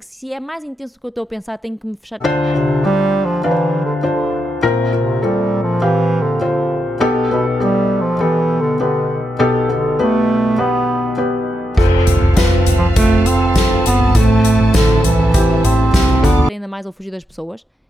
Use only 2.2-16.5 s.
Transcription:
2.24 felt piano D2 D3 D4 F4 C5
2.54 bass clarinet C3, felt piano D4 F4 C5
2.84 bass clarinet G3, felt piano D4 F4 G4
3.25 bass clarinet F3
3.44 bass clarinet E3, felt piano D4 B4 F5
3.51 felt piano C5
3.85 bass clarinet D3
4.03 bass clarinet D3, felt piano D4 F4 C5
4.62 felt piano A#1 A#2 C4 F4 A#4
4.92 bass clarinet C3, felt piano C4 F4 A#4
5.22 bass clarinet G3, felt piano C4 F4 A4
5.63 bass clarinet F3
5.81 bass clarinet E3, felt piano C4 G4 F5
6.22 bass clarinet D3
6.41 bass clarinet D3, felt piano C4 F4 C5
7.00 felt piano B1 B2 B3 G4 A4
7.30 bass clarinet B2, felt piano B3 G4 B4
7.60 bass clarinet G3, felt piano B3 G4 A4
8.02 bass clarinet F3
8.20 bass clarinet E3, felt piano B3 G4 A4
8.61 bass clarinet D3
8.80 bass clarinet D3, felt piano B3 G4 B4
9.39 felt piano B1 B2 B3 G4 A4
9.69 bass clarinet D3, felt piano B3 G4 A4
9.99 bass clarinet A3, felt piano B3 G4 B4
10.58 felt piano B3 G4 B4, bass clarinet B3
11.17 felt piano B3 G4 B4
11.77 fingered electric bass F1, felt piano C4 F4 A4, string section C4 A4 F5 A5, kick, crash
12.07 closed hi-hat, floor tom
12.22 fingered electric bass F1
12.36 fingered electric bass F1, felt piano C4 F4 B4, kick, snare, closed hi-hat
12.66 closed hi-hat, floor tom
12.78 bass clarinet F3
12.96 fingered electric bass F1, bass clarinet A3, felt piano C4 F4 A4, kick, closed hi-hat
13.26 bass clarinet C4, closed hi-hat
13.55 felt piano C4 F4 A4, kick, snare, closed hi-hat
13.86 fingered electric bass G1, bass clarinet B3, closed hi-hat
14.00 floor tom
14.15 fingered electric bass A1, felt piano A2 C4 E4 A4, bass clarinet A3, string section E5, kick, closed hi-hat
14.44 closed hi-hat
14.61 fingered electric bass A1
14.74 fingered electric bass A1, bass clarinet D3, felt piano C4 E4 A4, kick, snare, closed hi-hat
15.04 bass clarinet E3, closed hi-hat, floor tom
15.34 felt piano C4 E4 G4, kick, closed hi-hat
15.64 fingered electric bass A1, bass clarinet C4, closed hi-hat
15.93 fingered electric bass C2, felt piano C4 E4 G4, kick, snare, closed hi-hat
16.23 fingered electric bass D2, felt piano D3 D4 F4 A4, bass clarinet B3, string section D5 F5 D6, kick, closed hi-hat
16.39 floor tom

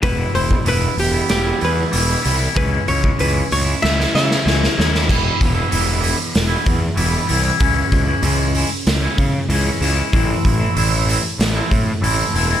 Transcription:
0.01 picked electric bass E1, clean electric guitar E2 B2 E3 G3 B3 E4, hollow-body jazz guitar B4, kick, open hi-hat
0.17 clean electric guitar E3 G3 E4
0.31 picked electric bass E1, clean electric guitar E3 G3 E4, hollow-body jazz guitar C5, open hi-hat
0.51 kick
0.64 picked electric bass E1, clean electric guitar E2 B2 E3 G3 B3 E4, open hi-hat
0.68 hollow-body jazz guitar B4
0.97 picked electric bass E1, hollow-body jazz guitar G4, muted clean electric guitar stroke, open hi-hat
1.12 clean electric guitar E3 G3 B3 E4
1.29 picked electric bass E1, hollow-body jazz guitar G4, snare, open hi-hat
1.44 clean electric guitar E3 G3 B3 E4
1.58 clean electric guitar E3 G3 B3 E4, open hi-hat
1.62 picked electric bass E2, hollow-body jazz guitar B4
1.90 picked electric bass E1, clean electric guitar E2 B2 E3 G3 B3 E4, open hi-hat
2.06 clean electric guitar E3 G3 B3 E4
2.21 clean electric guitar E3 G3 B3 E4, open hi-hat
2.26 picked electric bass C2
2.37 clean electric guitar E3 G3 B3 E4
2.54 picked electric bass C#2, clean electric guitar C#3 E3 G#3 C#4 E4, hollow-body jazz guitar B4, kick, open hi-hat
2.70 clean electric guitar G#3 C#4 E4
2.86 picked electric bass C#2, clean electric guitar E3 G#3 C#4 E4, hollow-body jazz guitar C#5, open hi-hat
3.04 kick
3.17 picked electric bass C#2, clean electric guitar C#3 E3 G#3 C#4 E4, hollow-body jazz guitar B4, open hi-hat
3.49 picked electric bass C#2, hollow-body jazz guitar C#5, muted clean electric guitar stroke, open hi-hat
3.65 clean electric guitar G#3 C#4 E4
3.82 picked electric bass C#2, hollow-body jazz guitar E5, snare
3.96 clean electric guitar G#3 C#4 E4, snare
4.11 picked electric bass C#3, clean electric guitar E3 G#3 C#4 E4, hollow-body jazz guitar E5
4.16 snare
4.31 snare
4.43 picked electric bass C#2, clean electric guitar C#3 E3 G#3 C#4 E4
4.47 snare
4.59 clean electric guitar G#3 C#4 E4
4.64 snare
4.75 picked electric bass D#2, clean electric guitar E3 G#3 C#4 E4
4.80 snare
4.91 clean electric guitar G#3 C#4 E4, snare
5.06 picked electric bass E1, clean electric guitar E2 B2 E3 G3 B3 E4, kick, crash
5.41 picked electric bass E1, kick, open hi-hat
5.54 clean electric guitar E3 G3 B3 E4
5.69 picked electric bass E1, clean electric guitar E2 B2 E3 G3 B3 E4, open hi-hat
6.00 clean electric guitar E3 G3 B3 E4, open hi-hat
6.18 muted clean electric guitar stroke
6.35 picked electric bass E1, snare, open hi-hat
6.47 clean electric guitar E3 G3 B3 E4
6.66 picked electric bass E2, kick, open hi-hat
6.81 muted clean electric guitar stroke
6.95 picked electric bass E1, clean electric guitar E2 B2 E3 G3 B3 E4, open hi-hat
7.27 picked electric bass C2, clean electric guitar E3 G3 B3 E4, open hi-hat
7.43 clean electric guitar E3 G3 B3 E4
7.59 picked electric bass C#2, clean electric guitar C#3 E3 G#3 C#4 E4, kick, open hi-hat
7.92 picked electric bass C#2, kick, open hi-hat
8.06 clean electric guitar G#3 C#4 E4
8.22 picked electric bass C#2, clean electric guitar C#3 E3 G#3 C#4 E4, open hi-hat
8.54 clean electric guitar E3 G#3 C#4 E4, open hi-hat
8.72 muted clean electric guitar stroke
8.87 picked electric bass C#2, snare, open hi-hat
9.02 clean electric guitar G#3 C#4 E4
9.18 picked electric bass C#3, kick, open hi-hat
9.34 muted clean electric guitar stroke
9.49 picked electric bass C#2, clean electric guitar C#3 E3 G#3 C#4 E4, open hi-hat
9.80 picked electric bass C#2, clean electric guitar E3 G#3 C#4 E4, open hi-hat
9.95 clean electric guitar G#3 C#4 E4
10.11 picked electric bass A1, clean electric guitar A2 E3 A3 C4 E4, kick, open hi-hat
10.45 picked electric bass A1, kick, open hi-hat
10.59 clean electric guitar A3 C4 E4
10.74 picked electric bass A1, clean electric guitar A2 E3 A3 C4 E4, open hi-hat
11.06 clean electric guitar E3 A3 C4 E4, open hi-hat
11.23 muted clean electric guitar stroke
11.39 picked electric bass A1, snare, open hi-hat
11.55 clean electric guitar A3 C4 E4
11.71 picked electric bass A2, kick, open hi-hat
11.88 muted clean electric guitar stroke
12.01 picked electric bass A1, clean electric guitar A2 E3 A3 C4 E4, open hi-hat
12.33 picked electric bass E1, clean electric guitar E3 A3 C4 E4, open hi-hat
12.49 clean electric guitar A3 C4 E4

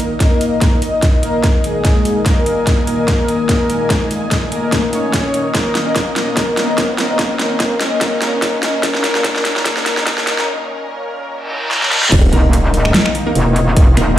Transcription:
Already playing: analog synth pad A#2 D#3 A#3 D#4 D#5, supersaw synth A#3 A#4, ambient pad D#4 A#4 D#5 C#6 D#6, riser
0.20 supersaw synth A#3 A#4, kick, snare, closed hi-hat
0.41 closed hi-hat
0.61 kick, snare, closed hi-hat
0.82 closed hi-hat
1.02 kick, snare, closed hi-hat
1.23 supersaw synth A#3 A#4, closed hi-hat
1.44 kick, snare, closed hi-hat
1.64 supersaw synth G#3 G#4, closed hi-hat
1.85 kick, snare, closed hi-hat
2.05 closed hi-hat
2.26 supersaw synth A#3 A#4, analog synth pad G#5, kick, snare, closed hi-hat
2.46 closed hi-hat
2.67 kick, snare, closed hi-hat
2.87 supersaw synth A#3 A#4, closed hi-hat
3.08 kick, snare, closed hi-hat
3.28 closed hi-hat
3.49 supersaw synth A#3 A#4, kick, snare, closed hi-hat
3.70 closed hi-hat
3.90 kick, snare, closed hi-hat
4.11 closed hi-hat
4.31 kick, snare, closed hi-hat
4.52 supersaw synth A#3 A#4, closed hi-hat
4.72 kick, snare, closed hi-hat
4.93 supersaw synth C#4 C#5, closed hi-hat
5.13 kick, snare, closed hi-hat
5.34 closed hi-hat
5.55 supersaw synth A#3 A#4, analog synth pad C#4 D#5, kick, snare, closed hi-hat
5.75 snare, closed hi-hat
5.96 kick, snare, closed hi-hat
6.16 supersaw synth A#3 A#4, snare, closed hi-hat
6.37 supersaw synth A#3 A#4, kick, snare, closed hi-hat
6.57 snare, closed hi-hat
6.78 kick, snare, closed hi-hat
6.98 supersaw synth A#3 A#4, snare, closed hi-hat
7.19 supersaw synth A#3 A#4, kick, snare, closed hi-hat
7.39 snare, closed hi-hat
7.60 kick, snare, closed hi-hat
7.80 supersaw synth A#3 A#4, snare, closed hi-hat
8.01 supersaw synth A#3 A#4, kick, snare, closed hi-hat
8.22 snare, closed hi-hat
8.42 kick, snare, closed hi-hat
8.63 supersaw synth A#3 A#4, snare, closed hi-hat
8.83 supersaw synth A#3 A#4, analog synth pad A#4, kick, snare, closed hi-hat
8.95 snare
9.04 snare, closed hi-hat
9.15 snare
9.24 supersaw synth A#3 A#4, kick, snare, closed hi-hat
9.36 snare
9.45 snare, closed hi-hat
9.56 snare
9.65 supersaw synth A#3 A#4, kick, snare, closed hi-hat
9.77 snare
9.86 snare, closed hi-hat
9.97 snare
10.06 supersaw synth A#3 A#4, kick, snare, closed hi-hat
10.18 snare
10.27 snare, closed hi-hat
10.38 snare
11.30 reverse cymbal
11.71 snare
11.82 snare
11.92 snare
12.03 snare
12.12 wobble bass D#1, analog synth pad D#3 A#3 D#4, ambient pad D#4, kick, closed hi-hat, crash, impact
12.23 ambient pad A#4
12.33 wobble bass D#1, synth stab A#3 D#4 A#4, ambient pad D#5, closed hi-hat
12.53 closed hi-hat
12.74 wobble bass D1, closed hi-hat
12.85 finger snap
12.94 snare, closed hi-hat
13.06 finger snap
13.15 closed hi-hat
13.26 synth stab A#3 D#4 A#4
13.35 wobble bass E1, closed hi-hat
13.56 closed hi-hat
13.76 kick, closed hi-hat
13.97 wobble bass D#1, synth stab A#3 D#4 A#4, finger snap, closed hi-hat

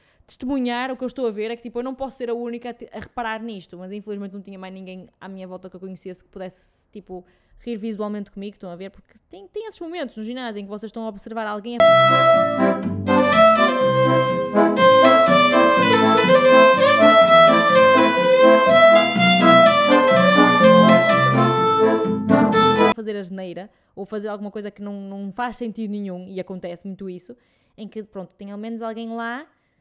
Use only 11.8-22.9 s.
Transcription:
Already playing: alto flute E5, violin E5
11.84 upright bass C2
12.08 accordion G3 C4 E4
12.33 upright bass A1, alto flute D5
12.57 accordion G3 C4 E4
12.83 upright bass G1
13.07 accordion G3 B3 D4, violin C5, alto flute C5
13.20 violin D5, alto flute D5
13.32 upright bass D2, violin E5, alto flute E5
13.55 accordion G3 B3 F4, alto flute D5, violin D5
13.68 violin C5, alto flute C5
13.81 upright bass C2
14.04 accordion G3 C4 E4
14.29 upright bass E2
14.53 accordion G#3 B3 E4
14.77 upright bass A1, violin C5, alto flute C5
15.02 accordion A3 C4 E4, alto flute E5, violin E5
15.28 upright bass E2, alto flute D5, violin D5
15.52 accordion A3 C4 E4, violin C5
15.77 upright bass A1, alto flute B4
15.82 violin B4
15.90 alto flute A4, violin A4
16.00 accordion A3 C4 E4
16.15 alto flute B4, violin B4
16.24 upright bass E2, alto flute C5
16.28 violin C5
16.35 violin D5
16.41 alto flute C5, violin C5
16.51 accordion A3 C4 E4
16.74 upright bass A1, alto flute D5
16.80 violin D5
16.97 accordion A3 C4 D4, alto flute E5
17.03 violin E5
17.21 upright bass E2, alto flute E5
17.27 violin E5
17.46 accordion A3 C4 E4, alto flute D5, violin D5
17.69 upright bass A1, alto flute C5
17.75 violin C5
17.94 accordion A3 C4 E4, alto flute B4, violin B4
18.17 upright bass E2, alto flute C5
18.23 violin B4
18.34 violin C5
18.42 accordion A3 C4 E4
18.66 upright bass E1, alto flute E5
18.72 violin E5
18.90 accordion G#3 B3 E4, alto flute F5
18.95 violin F5
19.15 upright bass B1, alto flute F5, violin F5
19.38 accordion G#3 B3 E4
19.43 violin E5
19.63 upright bass E1, alto flute D5, violin D5
19.86 accordion G#3 B3 D4, alto flute C5
19.91 violin C5
20.08 upright bass B1, alto flute D5, violin E5
20.16 violin D5
20.35 accordion G#3 B3 D4
20.59 upright bass F1, alto flute C5
20.63 violin C5
20.83 accordion A3 C4 F4, alto flute E5
20.89 violin E5
21.07 upright bass C2, alto flute D5, violin D5
21.26 alto flute B4
21.32 accordion A3 C4 F4, alto flute A4
21.37 violin A4
21.57 upright bass A1
21.80 accordion A3 C4 E4
22.04 upright bass G#1
22.29 upright bass E1, accordion A3 C4 D4
22.53 upright bass E1, alto flute A4, violin A4
22.78 accordion G#3 B3 E4, violin B4

